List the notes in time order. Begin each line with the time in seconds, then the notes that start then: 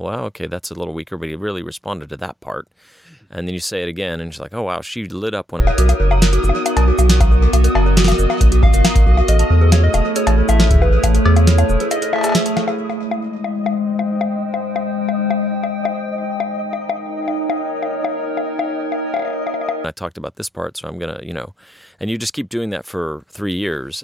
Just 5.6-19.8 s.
Already playing: D#1 D#4 A#4 C#5 D#5 D#6
5.67 A#4, high bongo
5.78 B1 B3 F#4, closed hi-hat
5.89 closed hi-hat, high bongo
6.00 F#1 A#4
6.11 F#4 A#5, high bongo
6.22 A#4, snare, closed hi-hat
6.33 F#4, closed hi-hat
6.44 F#1 F#4, shaker
6.49 high bongo
6.55 A#4
6.66 A#5, closed hi-hat, high bongo
6.77 B1 A#4, closed hi-hat, cowbell
6.88 F#4
6.98 B1 F#4, closed hi-hat, high bongo, shaker
7.10 A#4, snare, closed hi-hat
7.20 A#5, kick, closed hi-hat, high bongo
7.31 A#4
7.36 D#5
7.42 F#4
7.53 B1 F#4, closed hi-hat, high bongo
7.64 A#4, closed hi-hat
7.75 F#1 A#5, cowbell, high bongo
7.86 A#4
7.97 F#4, snare, closed hi-hat
8.04 F#4, snare, closed hi-hat, high bongo
8.12 snare
8.19 F#1 A#4, shaker
8.30 A#5, high bongo
8.41 B1 A#4, kick, closed hi-hat
8.52 F#4, closed hi-hat
8.63 F#4 F5, kick, high bongo
8.74 F#1 A#4, closed hi-hat, shaker
8.85 A#5, snare, closed hi-hat, high bongo
8.96 A#4, kick, closed hi-hat
9.06 B1 F#4
9.17 F#4, high bongo
9.28 A1 A3 A4 D#5, closed hi-hat
9.39 E4 A5, closed hi-hat
9.50 E2 A4
9.61 G#4
9.72 G#4 C#5, snare, closed hi-hat, high bongo
9.83 A4 D#5
9.94 E1 C#5 A5, closed hi-hat, high bongo, shaker
10.05 A4
10.16 G#4 C#5, closed hi-hat
10.27 A1 G#4, closed hi-hat, cowbell, high bongo
10.38 A4
10.49 A1 E5 A5, closed hi-hat, high bongo, shaker
10.60 A4, snare
10.71 G#4, kick, closed hi-hat
10.73 kick
10.76 kick
10.79 kick
10.82 G#4 B4, kick, high bongo
10.84 kick
10.87 kick
10.90 A4, kick
11.04 A1 A5, kick, closed hi-hat, high bongo
11.15 A4, closed hi-hat
11.25 E2 G#4, cowbell
11.36 G#4, closed hi-hat, high bongo
11.47 A4 C#5, snare, closed hi-hat
11.58 A5, closed hi-hat, high bongo
11.69 E1 A4, shaker
11.80 G#4, closed hi-hat
11.91 G#4 D#5, closed hi-hat, high bongo
12.02 A4, closed hi-hat
12.13 A4 E5, cowbell, high bongo
12.16 cowbell
12.18 cowbell
12.21 closed hi-hat, cowbell
12.24 G#4, cowbell, shaker
12.27 cowbell
12.29 cowbell
12.32 G#4, snare, closed hi-hat, cowbell
12.46 A5, closed hi-hat
12.57 A4, snare, high bongo
12.68 G#4, high bongo
12.79 G#3 D#5
12.90 high bongo
13.11 high bongo
13.25 C5
13.38 G5
13.44 high bongo
13.66 high bongo
13.99 high bongo
14.21 high bongo
14.54 high bongo
14.76 high bongo
15.09 high bongo
15.30 high bongo
15.63 high bongo
15.85 high bongo
16.29 D#4
16.40 high bongo
16.73 A#4, high bongo
16.83 C#5
16.89 high bongo
17.28 high bongo
17.50 high bongo
17.82 high bongo
18.04 high bongo
18.37 high bongo
18.59 high bongo
18.92 high bongo
19.14 high bongo
19.16 high bongo
19.19 high bongo
19.22 high bongo
19.25 high bongo
19.28 high bongo
19.30 high bongo
19.47 high bongo
19.54 high bongo
19.61 high bongo
19.69 high bongo
19.80 B3